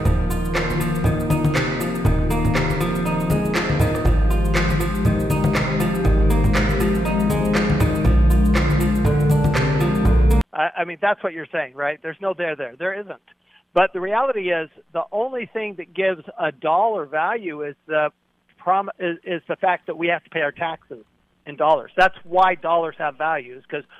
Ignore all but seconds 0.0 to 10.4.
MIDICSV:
0, 0, Header, 1, 5, 480
1, 0, Start_track
1, 0, Tempo, 500000
1, 49, Time_signature, 4, 2, 24, 8
1, 9997, End_track
2, 0, Start_track
2, 0, Title_t, "Analog synth pad"
2, 0, Program_c, 0, 89
2, 0, Note_on_c, 0, 70, 84
2, 46, Note_on_c, 0, 65, 71
2, 47, Note_on_c, 0, 58, 70
2, 48, Note_on_c, 0, 51, 78
2, 3849, Note_off_c, 0, 65, 0
2, 3850, Note_off_c, 0, 51, 0
2, 3850, Note_off_c, 0, 58, 0
2, 3851, Note_off_c, 0, 70, 0
2, 3884, Note_on_c, 0, 51, 77
2, 3885, Note_on_c, 0, 67, 72
2, 3885, Note_on_c, 0, 72, 86
2, 3886, Note_on_c, 0, 56, 71
2, 7688, Note_off_c, 0, 51, 0
2, 7689, Note_off_c, 0, 67, 0
2, 7689, Note_off_c, 0, 72, 0
2, 7729, Note_on_c, 0, 65, 71
2, 7731, Note_on_c, 0, 50, 76
2, 7731, Note_on_c, 0, 70, 86
2, 9997, Note_off_c, 0, 50, 0
2, 9997, Note_off_c, 0, 56, 0
2, 9997, Note_off_c, 0, 65, 0
2, 9997, Note_off_c, 0, 70, 0
2, 9997, End_track
3, 0, Start_track
3, 0, Title_t, "Kora"
3, 0, Program_c, 1, 46
3, 0, Note_on_c, 1, 51, 88
3, 0, Note_on_c, 1, 58, 86
3, 0, Note_on_c, 1, 63, 71
3, 49, Note_on_c, 1, 53, 74
3, 97, Note_off_c, 1, 51, 0
3, 220, Note_off_c, 1, 58, 0
3, 290, Note_on_c, 1, 65, 67
3, 514, Note_off_c, 1, 53, 0
3, 526, Note_on_c, 1, 53, 72
3, 650, Note_off_c, 1, 63, 0
3, 756, Note_off_c, 1, 53, 0
3, 768, Note_on_c, 1, 53, 70
3, 1007, Note_on_c, 1, 51, 73
3, 1057, Note_off_c, 1, 53, 0
3, 1247, Note_on_c, 1, 63, 65
3, 1486, Note_on_c, 1, 48, 71
3, 1537, Note_off_c, 1, 51, 0
3, 1728, Note_on_c, 1, 53, 65
3, 1743, Note_off_c, 1, 65, 0
3, 1969, Note_on_c, 1, 51, 74
3, 2017, Note_off_c, 1, 48, 0
3, 2017, Note_off_c, 1, 53, 0
3, 2211, Note_on_c, 1, 58, 91
3, 2450, Note_on_c, 1, 48, 75
3, 2497, Note_off_c, 1, 51, 0
3, 2693, Note_on_c, 1, 53, 91
3, 2804, Note_off_c, 1, 63, 0
3, 2932, Note_on_c, 1, 63, 73
3, 3173, Note_on_c, 1, 56, 66
3, 3400, Note_off_c, 1, 53, 0
3, 3411, Note_on_c, 1, 53, 71
3, 3648, Note_on_c, 1, 51, 87
3, 3697, Note_off_c, 1, 48, 0
3, 3697, Note_off_c, 1, 53, 0
3, 3697, Note_off_c, 1, 56, 0
3, 3890, Note_on_c, 1, 53, 71
3, 3937, Note_off_c, 1, 51, 0
3, 4063, Note_off_c, 1, 58, 0
3, 4131, Note_on_c, 1, 65, 70
3, 4358, Note_off_c, 1, 53, 0
3, 4370, Note_on_c, 1, 53, 72
3, 4489, Note_off_c, 1, 63, 0
3, 4599, Note_off_c, 1, 53, 0
3, 4610, Note_on_c, 1, 53, 69
3, 4852, Note_on_c, 1, 51, 71
3, 4897, Note_off_c, 1, 53, 0
3, 5091, Note_on_c, 1, 63, 68
3, 5332, Note_on_c, 1, 48, 73
3, 5377, Note_off_c, 1, 51, 0
3, 5570, Note_on_c, 1, 53, 88
3, 5584, Note_off_c, 1, 65, 0
3, 5808, Note_on_c, 1, 51, 72
3, 5857, Note_off_c, 1, 48, 0
3, 5857, Note_off_c, 1, 53, 0
3, 6048, Note_on_c, 1, 58, 94
3, 6289, Note_on_c, 1, 48, 74
3, 6337, Note_off_c, 1, 51, 0
3, 6530, Note_on_c, 1, 53, 94
3, 6648, Note_off_c, 1, 63, 0
3, 6768, Note_on_c, 1, 63, 75
3, 7008, Note_on_c, 1, 56, 69
3, 7237, Note_off_c, 1, 53, 0
3, 7249, Note_on_c, 1, 53, 73
3, 7490, Note_on_c, 1, 51, 91
3, 7537, Note_off_c, 1, 48, 0
3, 7537, Note_off_c, 1, 53, 0
3, 7537, Note_off_c, 1, 56, 0
3, 7731, Note_on_c, 1, 53, 76
3, 7777, Note_off_c, 1, 51, 0
3, 7900, Note_off_c, 1, 58, 0
3, 7970, Note_on_c, 1, 65, 69
3, 8198, Note_off_c, 1, 53, 0
3, 8209, Note_on_c, 1, 53, 77
3, 8326, Note_off_c, 1, 63, 0
3, 8439, Note_off_c, 1, 53, 0
3, 8450, Note_on_c, 1, 53, 70
3, 8689, Note_on_c, 1, 50, 71
3, 8737, Note_off_c, 1, 53, 0
3, 8933, Note_on_c, 1, 62, 66
3, 9172, Note_on_c, 1, 48, 77
3, 9217, Note_off_c, 1, 50, 0
3, 9413, Note_on_c, 1, 53, 94
3, 9423, Note_off_c, 1, 65, 0
3, 9653, Note_on_c, 1, 50, 74
3, 9697, Note_off_c, 1, 48, 0
3, 9697, Note_off_c, 1, 53, 0
3, 9895, Note_on_c, 1, 58, 90
3, 9997, Note_off_c, 1, 50, 0
3, 9997, Note_off_c, 1, 58, 0
3, 9997, Note_off_c, 1, 62, 0
3, 9997, End_track
4, 0, Start_track
4, 0, Title_t, "FM bass"
4, 0, Program_c, 2, 39
4, 51, Note_on_c, 2, 27, 82
4, 1950, Note_off_c, 2, 27, 0
4, 1969, Note_on_c, 2, 27, 82
4, 3869, Note_off_c, 2, 27, 0
4, 3888, Note_on_c, 2, 32, 81
4, 5788, Note_off_c, 2, 32, 0
4, 5807, Note_on_c, 2, 32, 85
4, 7708, Note_off_c, 2, 32, 0
4, 7727, Note_on_c, 2, 34, 81
4, 9628, Note_off_c, 2, 34, 0
4, 9650, Note_on_c, 2, 34, 82
4, 9997, Note_off_c, 2, 34, 0
4, 9997, End_track
5, 0, Start_track
5, 0, Title_t, "Drums"
5, 52, Note_on_c, 9, 63, 64
5, 52, Note_on_c, 9, 64, 87
5, 52, Note_on_c, 9, 82, 50
5, 148, Note_off_c, 9, 63, 0
5, 148, Note_off_c, 9, 64, 0
5, 148, Note_off_c, 9, 82, 0
5, 293, Note_on_c, 9, 82, 84
5, 389, Note_off_c, 9, 82, 0
5, 432, Note_on_c, 9, 82, 36
5, 528, Note_off_c, 9, 82, 0
5, 530, Note_on_c, 9, 37, 94
5, 530, Note_on_c, 9, 39, 86
5, 533, Note_on_c, 9, 82, 48
5, 626, Note_off_c, 9, 37, 0
5, 626, Note_off_c, 9, 39, 0
5, 629, Note_off_c, 9, 82, 0
5, 673, Note_on_c, 9, 82, 32
5, 677, Note_on_c, 9, 63, 57
5, 769, Note_off_c, 9, 82, 0
5, 773, Note_off_c, 9, 63, 0
5, 775, Note_on_c, 9, 82, 87
5, 871, Note_off_c, 9, 82, 0
5, 913, Note_on_c, 9, 82, 37
5, 999, Note_on_c, 9, 64, 77
5, 1009, Note_off_c, 9, 82, 0
5, 1010, Note_on_c, 9, 63, 57
5, 1013, Note_on_c, 9, 82, 49
5, 1095, Note_off_c, 9, 64, 0
5, 1106, Note_off_c, 9, 63, 0
5, 1109, Note_off_c, 9, 82, 0
5, 1152, Note_on_c, 9, 82, 34
5, 1248, Note_off_c, 9, 82, 0
5, 1250, Note_on_c, 9, 63, 91
5, 1255, Note_on_c, 9, 82, 82
5, 1346, Note_off_c, 9, 63, 0
5, 1351, Note_off_c, 9, 82, 0
5, 1385, Note_on_c, 9, 63, 98
5, 1393, Note_on_c, 9, 82, 35
5, 1481, Note_off_c, 9, 63, 0
5, 1489, Note_off_c, 9, 82, 0
5, 1491, Note_on_c, 9, 37, 96
5, 1491, Note_on_c, 9, 39, 87
5, 1494, Note_on_c, 9, 82, 50
5, 1587, Note_off_c, 9, 37, 0
5, 1587, Note_off_c, 9, 39, 0
5, 1590, Note_off_c, 9, 82, 0
5, 1734, Note_on_c, 9, 82, 85
5, 1830, Note_off_c, 9, 82, 0
5, 1872, Note_on_c, 9, 82, 36
5, 1967, Note_on_c, 9, 63, 62
5, 1967, Note_on_c, 9, 64, 98
5, 1968, Note_off_c, 9, 82, 0
5, 1973, Note_on_c, 9, 82, 48
5, 2063, Note_off_c, 9, 63, 0
5, 2063, Note_off_c, 9, 64, 0
5, 2069, Note_off_c, 9, 82, 0
5, 2213, Note_on_c, 9, 82, 81
5, 2309, Note_off_c, 9, 82, 0
5, 2349, Note_on_c, 9, 64, 69
5, 2352, Note_on_c, 9, 82, 35
5, 2445, Note_off_c, 9, 64, 0
5, 2448, Note_off_c, 9, 82, 0
5, 2451, Note_on_c, 9, 37, 92
5, 2451, Note_on_c, 9, 39, 87
5, 2454, Note_on_c, 9, 82, 49
5, 2547, Note_off_c, 9, 37, 0
5, 2547, Note_off_c, 9, 39, 0
5, 2550, Note_off_c, 9, 82, 0
5, 2592, Note_on_c, 9, 63, 56
5, 2594, Note_on_c, 9, 82, 33
5, 2688, Note_off_c, 9, 63, 0
5, 2690, Note_off_c, 9, 82, 0
5, 2695, Note_on_c, 9, 82, 85
5, 2791, Note_off_c, 9, 82, 0
5, 2834, Note_on_c, 9, 82, 37
5, 2930, Note_off_c, 9, 82, 0
5, 2936, Note_on_c, 9, 82, 49
5, 3032, Note_off_c, 9, 82, 0
5, 3073, Note_on_c, 9, 82, 33
5, 3166, Note_on_c, 9, 63, 86
5, 3169, Note_off_c, 9, 82, 0
5, 3173, Note_on_c, 9, 82, 86
5, 3262, Note_off_c, 9, 63, 0
5, 3269, Note_off_c, 9, 82, 0
5, 3312, Note_on_c, 9, 82, 36
5, 3408, Note_off_c, 9, 82, 0
5, 3410, Note_on_c, 9, 37, 92
5, 3410, Note_on_c, 9, 39, 89
5, 3414, Note_on_c, 9, 82, 49
5, 3506, Note_off_c, 9, 37, 0
5, 3506, Note_off_c, 9, 39, 0
5, 3510, Note_off_c, 9, 82, 0
5, 3549, Note_on_c, 9, 63, 78
5, 3644, Note_on_c, 9, 64, 87
5, 3645, Note_off_c, 9, 63, 0
5, 3654, Note_on_c, 9, 82, 83
5, 3740, Note_off_c, 9, 64, 0
5, 3750, Note_off_c, 9, 82, 0
5, 3790, Note_on_c, 9, 37, 51
5, 3793, Note_on_c, 9, 82, 36
5, 3886, Note_off_c, 9, 37, 0
5, 3886, Note_on_c, 9, 63, 58
5, 3889, Note_off_c, 9, 82, 0
5, 3892, Note_on_c, 9, 64, 87
5, 3895, Note_on_c, 9, 82, 46
5, 3982, Note_off_c, 9, 63, 0
5, 3988, Note_off_c, 9, 64, 0
5, 3991, Note_off_c, 9, 82, 0
5, 4135, Note_on_c, 9, 82, 79
5, 4231, Note_off_c, 9, 82, 0
5, 4272, Note_on_c, 9, 82, 35
5, 4368, Note_off_c, 9, 82, 0
5, 4371, Note_on_c, 9, 37, 85
5, 4371, Note_on_c, 9, 39, 89
5, 4374, Note_on_c, 9, 82, 48
5, 4467, Note_off_c, 9, 37, 0
5, 4467, Note_off_c, 9, 39, 0
5, 4470, Note_off_c, 9, 82, 0
5, 4501, Note_on_c, 9, 63, 64
5, 4513, Note_on_c, 9, 82, 33
5, 4597, Note_off_c, 9, 63, 0
5, 4609, Note_off_c, 9, 82, 0
5, 4613, Note_on_c, 9, 82, 84
5, 4709, Note_off_c, 9, 82, 0
5, 4750, Note_on_c, 9, 82, 35
5, 4846, Note_off_c, 9, 82, 0
5, 4847, Note_on_c, 9, 64, 74
5, 4849, Note_on_c, 9, 63, 54
5, 4851, Note_on_c, 9, 82, 48
5, 4943, Note_off_c, 9, 64, 0
5, 4945, Note_off_c, 9, 63, 0
5, 4947, Note_off_c, 9, 82, 0
5, 4990, Note_on_c, 9, 82, 33
5, 5086, Note_off_c, 9, 82, 0
5, 5088, Note_on_c, 9, 63, 81
5, 5091, Note_on_c, 9, 82, 84
5, 5184, Note_off_c, 9, 63, 0
5, 5187, Note_off_c, 9, 82, 0
5, 5221, Note_on_c, 9, 63, 98
5, 5231, Note_on_c, 9, 82, 35
5, 5317, Note_off_c, 9, 63, 0
5, 5327, Note_off_c, 9, 82, 0
5, 5328, Note_on_c, 9, 37, 90
5, 5328, Note_on_c, 9, 39, 92
5, 5331, Note_on_c, 9, 82, 47
5, 5424, Note_off_c, 9, 37, 0
5, 5424, Note_off_c, 9, 39, 0
5, 5427, Note_off_c, 9, 82, 0
5, 5571, Note_on_c, 9, 82, 82
5, 5667, Note_off_c, 9, 82, 0
5, 5709, Note_on_c, 9, 82, 36
5, 5801, Note_on_c, 9, 63, 55
5, 5805, Note_off_c, 9, 82, 0
5, 5805, Note_on_c, 9, 64, 84
5, 5811, Note_on_c, 9, 82, 46
5, 5897, Note_off_c, 9, 63, 0
5, 5901, Note_off_c, 9, 64, 0
5, 5907, Note_off_c, 9, 82, 0
5, 6051, Note_on_c, 9, 82, 80
5, 6147, Note_off_c, 9, 82, 0
5, 6183, Note_on_c, 9, 64, 69
5, 6189, Note_on_c, 9, 82, 35
5, 6279, Note_off_c, 9, 64, 0
5, 6285, Note_off_c, 9, 82, 0
5, 6288, Note_on_c, 9, 37, 89
5, 6288, Note_on_c, 9, 39, 96
5, 6291, Note_on_c, 9, 82, 46
5, 6384, Note_off_c, 9, 37, 0
5, 6384, Note_off_c, 9, 39, 0
5, 6387, Note_off_c, 9, 82, 0
5, 6422, Note_on_c, 9, 63, 55
5, 6431, Note_on_c, 9, 82, 31
5, 6518, Note_off_c, 9, 63, 0
5, 6527, Note_off_c, 9, 82, 0
5, 6532, Note_on_c, 9, 82, 79
5, 6628, Note_off_c, 9, 82, 0
5, 6671, Note_on_c, 9, 82, 35
5, 6767, Note_off_c, 9, 82, 0
5, 6772, Note_on_c, 9, 82, 44
5, 6868, Note_off_c, 9, 82, 0
5, 6911, Note_on_c, 9, 82, 33
5, 7007, Note_off_c, 9, 82, 0
5, 7007, Note_on_c, 9, 63, 75
5, 7010, Note_on_c, 9, 82, 78
5, 7103, Note_off_c, 9, 63, 0
5, 7106, Note_off_c, 9, 82, 0
5, 7151, Note_on_c, 9, 82, 36
5, 7247, Note_off_c, 9, 82, 0
5, 7249, Note_on_c, 9, 37, 93
5, 7249, Note_on_c, 9, 39, 96
5, 7252, Note_on_c, 9, 82, 45
5, 7345, Note_off_c, 9, 37, 0
5, 7345, Note_off_c, 9, 39, 0
5, 7348, Note_off_c, 9, 82, 0
5, 7389, Note_on_c, 9, 63, 88
5, 7485, Note_off_c, 9, 63, 0
5, 7491, Note_on_c, 9, 64, 99
5, 7492, Note_on_c, 9, 82, 79
5, 7587, Note_off_c, 9, 64, 0
5, 7588, Note_off_c, 9, 82, 0
5, 7633, Note_on_c, 9, 82, 34
5, 7724, Note_on_c, 9, 64, 87
5, 7729, Note_off_c, 9, 82, 0
5, 7731, Note_on_c, 9, 63, 54
5, 7733, Note_on_c, 9, 82, 45
5, 7820, Note_off_c, 9, 64, 0
5, 7827, Note_off_c, 9, 63, 0
5, 7829, Note_off_c, 9, 82, 0
5, 7973, Note_on_c, 9, 82, 80
5, 8069, Note_off_c, 9, 82, 0
5, 8114, Note_on_c, 9, 82, 34
5, 8210, Note_off_c, 9, 82, 0
5, 8212, Note_on_c, 9, 37, 92
5, 8212, Note_on_c, 9, 39, 94
5, 8215, Note_on_c, 9, 82, 45
5, 8308, Note_off_c, 9, 37, 0
5, 8308, Note_off_c, 9, 39, 0
5, 8311, Note_off_c, 9, 82, 0
5, 8348, Note_on_c, 9, 63, 58
5, 8353, Note_on_c, 9, 82, 31
5, 8444, Note_off_c, 9, 63, 0
5, 8449, Note_off_c, 9, 82, 0
5, 8453, Note_on_c, 9, 82, 80
5, 8549, Note_off_c, 9, 82, 0
5, 8593, Note_on_c, 9, 82, 35
5, 8684, Note_on_c, 9, 64, 75
5, 8688, Note_on_c, 9, 63, 57
5, 8689, Note_off_c, 9, 82, 0
5, 8694, Note_on_c, 9, 82, 45
5, 8780, Note_off_c, 9, 64, 0
5, 8784, Note_off_c, 9, 63, 0
5, 8790, Note_off_c, 9, 82, 0
5, 8832, Note_on_c, 9, 82, 31
5, 8924, Note_on_c, 9, 63, 77
5, 8928, Note_off_c, 9, 82, 0
5, 8933, Note_on_c, 9, 82, 79
5, 9020, Note_off_c, 9, 63, 0
5, 9029, Note_off_c, 9, 82, 0
5, 9065, Note_on_c, 9, 63, 94
5, 9072, Note_on_c, 9, 82, 34
5, 9161, Note_off_c, 9, 63, 0
5, 9168, Note_off_c, 9, 82, 0
5, 9171, Note_on_c, 9, 37, 94
5, 9171, Note_on_c, 9, 39, 97
5, 9174, Note_on_c, 9, 82, 45
5, 9267, Note_off_c, 9, 37, 0
5, 9267, Note_off_c, 9, 39, 0
5, 9270, Note_off_c, 9, 82, 0
5, 9413, Note_on_c, 9, 82, 78
5, 9509, Note_off_c, 9, 82, 0
5, 9552, Note_on_c, 9, 82, 33
5, 9648, Note_off_c, 9, 82, 0
5, 9650, Note_on_c, 9, 64, 92
5, 9652, Note_on_c, 9, 63, 62
5, 9654, Note_on_c, 9, 82, 47
5, 9746, Note_off_c, 9, 64, 0
5, 9748, Note_off_c, 9, 63, 0
5, 9750, Note_off_c, 9, 82, 0
5, 9893, Note_on_c, 9, 82, 80
5, 9989, Note_off_c, 9, 82, 0
5, 9997, End_track
0, 0, End_of_file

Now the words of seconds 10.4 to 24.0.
I, I mean, that's what you're saying, right? There's no there there. There isn't. But the reality is, the only thing that gives a dollar value is the prom is, is the fact that we have to pay our taxes in dollars. That's why dollars have values because